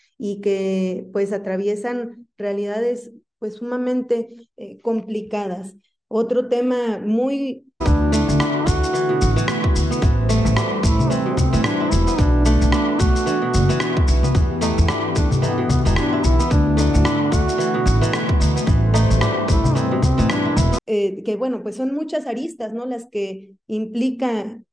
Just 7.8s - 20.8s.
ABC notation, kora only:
X:1
M:4/4
L:1/16
Q:"Swing 16ths" 1/4=111
K:Dmix
V:1 name="Kora"
E, z A, z D2 A,2 E, B,,2 E, z E z B, | E, z A, z D2 A,2 E, B,,2 E, z E z B, | E, z A, z D2 A,2 E, B,,2 E, z E z B, | E, z A, z D2 A,2 E, B,,2 E, z E z B, |
E, z A, z D2 A,2 E, B,,2 E, z E z B, | E, z A, z D2 A,2 E, B,,2 E, z E z B, |]